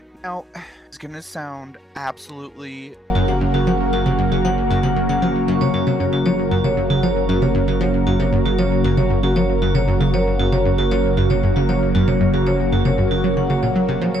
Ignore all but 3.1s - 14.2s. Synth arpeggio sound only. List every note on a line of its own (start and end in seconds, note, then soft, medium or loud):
3.15 3.24 F#2 loud
3.28 3.34 C3 medium
3.41 3.47 F#2 medium
3.54 3.63 C#3 medium
3.67 3.71 F3 medium
3.93 4.02 F#2 loud
4.06 4.12 C3 medium
4.19 4.25 F#2 medium
4.32 4.40 C#3 medium
4.45 4.48 F3 medium
4.71 4.79 F#2 loud
4.83 4.89 C3 medium
4.96 5.02 F#2 medium
5.09 5.18 C#3 medium
5.22 5.26 F3 medium
5.48 5.57 F#2 loud
5.61 5.67 C3 medium
5.74 5.83 F#2 loud
5.87 5.93 C3 medium
6.00 6.06 F#2 medium
6.13 6.22 C#3 medium
6.26 6.29 F3 medium
6.51 6.60 F#2 loud
6.64 6.70 C3 medium
6.77 6.83 F#2 medium
6.90 6.99 C#3 medium
7.03 7.07 F3 medium
7.29 7.38 F#2 loud
7.42 7.48 C3 medium
7.55 7.61 F#2 medium
7.68 7.77 C#3 medium
7.81 7.84 F3 medium
8.07 8.16 F#2 loud
8.20 8.26 C3 medium
8.33 8.38 F#2 medium
8.45 8.54 C#3 medium
8.58 8.62 F3 medium
8.84 8.93 F#2 loud
8.97 9.03 C3 medium
9.10 9.16 F#2 medium
9.23 9.32 C#3 medium
9.36 9.40 F3 medium
9.62 9.71 F#2 loud
9.75 9.81 C3 medium
9.88 9.94 F#2 medium
10.01 10.09 C#3 medium
10.14 10.17 F3 medium
10.39 10.48 F#2 loud
10.52 10.58 C3 medium
10.65 10.71 F#2 medium
10.78 10.87 C#3 medium
10.91 10.95 F3 medium
11.17 11.26 F#2 medium
11.30 11.36 C3 medium
11.43 11.49 F#2 medium
11.56 11.65 C#3 medium
11.69 11.72 F3 medium
11.95 12.04 F#2 loud
12.08 12.14 C3 medium
12.21 12.27 F#2 medium
12.34 12.42 C#3 medium
12.47 12.50 F3 medium
12.72 12.81 F#2 loud
12.85 12.91 C3 medium
12.98 13.04 F#2 medium
13.11 13.20 C#3 medium
13.24 13.28 F#3 medium
13.37 13.40 C#3 medium
13.50 13.56 C#3 medium
13.63 13.69 A#2 medium
13.76 13.82 F#3 medium
13.88 13.97 C3 loud
14.01 14.05 F3 medium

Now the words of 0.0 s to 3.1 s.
Now, it's gonna sound absolutely